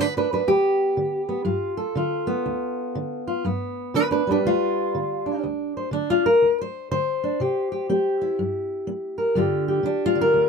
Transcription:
Already playing: D3 B3
0.01 B4
0.17 D4 B4
0.33 D4 B4
0.47 D2 G4
0.97 D3
1.29 B3
1.45 G2 F4
1.77 A4
1.95 D3 F4
2.27 B3
2.46 D2
2.95 D3
3.27 F4
3.45 G2 B3
3.94 D3 D4 B4
4.11 D4 B4
4.27 G3 D4
4.32 B4
4.45 D2 F4
4.95 D3
5.26 D4
5.44 D2
5.77 C5
5.91 D3 D4
6.10 F4
6.26 A#4
6.42 D2
6.61 C5
6.91 D3 C5
7.24 D4
7.40 C3 G4
7.72 G4
7.89 C4 G4
8.22 E4
8.39 G2
8.87 C4
9.18 A#4
9.35 G2 D3 F4 G4
9.68 G4
9.83 D3 D4
10.06 F4
10.15 D3
10.21 A#4
10.34 D2

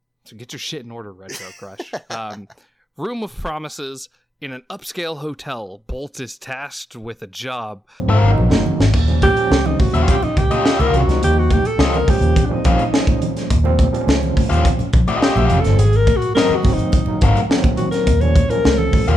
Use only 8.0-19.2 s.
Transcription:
8.08 G#2 C4 F#4 A#4 C5 F5
8.22 G#1 D#3 F#3 A#3 C#4 A#4
8.31 D#4
8.37 A#1 F#4, muted conga
8.51 F#1, snare, muted conga, high conga
8.66 low conga
8.80 G#1, snare
8.93 D#2, kick, crash
9.08 F3 G3 A#3 C#4, closed hi-hat, muted conga
9.22 G4, kick, closed hi-hat, high conga
9.37 F3 G3 A#3 C#4, closed hi-hat
9.51 C#2, snare, high conga
9.66 D#4, low conga
9.79 F#4, kick, open hi-hat, high conga
9.93 D#2 C#4 F4 G4 F5, closed hi-hat
10.08 G4, kick, closed hi-hat, low conga
10.22 D#4, muted fingered electric bass stroke, closed hi-hat, muted conga
10.37 C#2 G4, kick, closed hi-hat
10.51 C#4 F4 G4 D#5, closed hi-hat, high conga
10.65 C#4 F4 G4 D#5, snare
10.79 C#2 C#4 F4 G4 A#4 F5, closed hi-hat, high conga
10.93 C2 F#4, closed hi-hat, low conga
11.07 C#2 F3 G3 A#3 D#4, snare, closed hi-hat
11.22 D#2 G4, closed hi-hat
11.39 F#4
11.51 G4, kick, closed hi-hat, high conga
11.65 A4, closed hi-hat
11.78 C#2 F3 G3 A#3 C#4 F4 G4 D#5, snare, high conga
11.94 A#4, closed hi-hat, low conga
12.07 F3 G3 A#3 C#4 G4, kick, open hi-hat, high conga
12.21 D#2, closed hi-hat
12.36 kick, closed hi-hat, low conga
12.45 D4
12.49 F3 G3 A#3 C4 D#4, muted fingered electric bass stroke
12.64 A#1 C#4 F4 G4 F5, kick, closed hi-hat
12.79 closed hi-hat, high conga
12.93 F3 G3 A#3 C#4, snare
13.07 kick, closed hi-hat, high conga
13.22 closed hi-hat, low conga
13.37 snare, closed hi-hat
13.50 D#2, kick, closed hi-hat
13.64 F3 G3 A#3 C4, muted conga
13.79 kick, closed hi-hat, high conga
13.92 F3 G3 A#3 C4, closed hi-hat
14.01 C#4
14.07 C#2, snare, muted conga, high conga
14.23 closed hi-hat, muted conga, low conga
14.37 kick, open hi-hat, high conga
14.50 D#2 C#4 F4 G4 F5, closed hi-hat
14.65 kick, closed hi-hat, low conga
14.79 muted fingered electric bass stroke, closed hi-hat, muted conga
14.93 A#1, kick, closed hi-hat
15.08 C#4 F4 G4 D#5, closed hi-hat, high conga
15.22 C#4 F4 G4 D#5, snare
15.36 A#1 C#4 F4 G4 F5, closed hi-hat, muted conga, high conga
15.50 F1, closed hi-hat, low conga
15.61 F3 A4, closed hi-hat
15.65 G1 G3 A#3 C#4, snare
15.78 G#1 G#4, closed hi-hat, muted conga
15.93 A#4, closed hi-hat, muted conga
16.07 kick, closed hi-hat, high conga
16.17 F#4
16.22 closed hi-hat
16.35 D#3 F#3 A#3 C4 F#4 A#4 D#5, snare, muted conga, high conga
16.49 muted fingered electric bass stroke, closed hi-hat, low conga
16.55 F#4
16.63 F#1 D#3 F#3 A#3 C4, kick, open hi-hat, high conga
16.74 D#4
16.79 closed hi-hat
16.92 kick, closed hi-hat, muted conga, low conga
17.06 D#3 F#3 A#3 D#4, muted fingered electric bass stroke, muted conga
17.21 G#1 C4 F#4 A#4 F5, kick, closed hi-hat
17.36 closed hi-hat, high conga
17.49 D#3 F#3 A#3 B3, snare
17.57 C4
17.64 kick, closed hi-hat, muted conga, high conga
17.77 F#4, closed hi-hat, low conga
17.91 A#4, snare, closed hi-hat
18.07 D#2, kick, closed hi-hat
18.21 F3 G3 A#3 C#4 C#5, closed hi-hat, muted conga
18.36 kick, closed hi-hat, high conga
18.50 F3 F#3 A#3 C#4 A#4, closed hi-hat
18.57 G3
18.65 C#2, snare, high conga
18.78 A4, low conga
18.93 kick, open hi-hat, high conga
19.08 D#2 C#4 F4 G4 A#4 F5, closed hi-hat

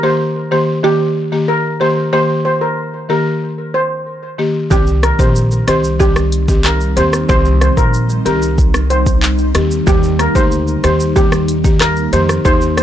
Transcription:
0.03 D#3 A#3 G4 C5
0.51 D#3 A#3 G4 C5
0.84 D#3 A#3 G4
1.32 D#3 A#3 G4
1.48 A#4
1.80 D#3 A#3 G4 C5
2.13 D#3 A#3 G4 C5
2.45 C5
2.61 A#4
3.09 D#3 A#3 G4 A#4
3.74 C5
4.38 D#3 A#3 G4
4.71 C2 D#3 G3 C4 D#4 G4, kick, shaker
4.87 shaker
5.03 A#4, cross-stick, closed hi-hat, shaker
5.19 A#1 D#3 C4 G4 C5, kick, shaker
5.36 shaker
5.51 shaker
5.67 C2 D#3 C4 G4 C5, cross-stick, closed hi-hat, shaker
5.84 shaker
6.00 D#3 C4 G4, kick, shaker
6.16 cross-stick, shaker
6.32 closed hi-hat, shaker
6.48 D#3 C4 G4, kick, shaker
6.65 A#4, cross-stick, clap, shaker
6.80 shaker
6.97 D#2 D#3 C4 G4 C5, closed hi-hat, shaker
7.13 cross-stick, shaker
7.29 C2 D#3 C4 G4 C5, kick, shaker
7.45 shaker
7.61 C5, cross-stick, closed hi-hat, shaker
7.77 A#1 A#4, kick, shaker
7.94 shaker
8.09 shaker
8.26 C2 D#3 C4 G4 A#4, closed hi-hat, shaker
8.42 shaker
8.58 kick, shaker
8.74 cross-stick, shaker
8.90 C5, closed hi-hat, shaker
9.06 kick, shaker
9.23 clap, shaker
9.38 shaker
9.55 D#2 D#3 C4 G4, cross-stick, closed hi-hat, shaker
9.71 shaker
9.87 D#2 D#3 A#3 G4, kick, shaker
10.03 shaker
10.19 A#4, cross-stick, closed hi-hat, shaker
10.35 D2 A#3 D#4 G4 C5, kick, shaker
10.52 shaker
10.67 shaker
10.84 D#2 D#3 A#3 G4 C5, cross-stick, closed hi-hat, shaker
11.00 shaker
11.16 D#3 A#3 G4, kick, shaker
11.32 cross-stick, shaker
11.48 closed hi-hat, shaker
11.64 D#3 A#3 G4, kick, shaker
11.81 A#4, cross-stick, clap, shaker
11.97 shaker
12.13 F2 D#3 A#3 G4 C5, closed hi-hat, shaker
12.29 cross-stick, shaker
12.45 D#2 A#3 D#4 G4 C5, kick, shaker
12.61 shaker
12.77 C5, cross-stick, closed hi-hat, shaker

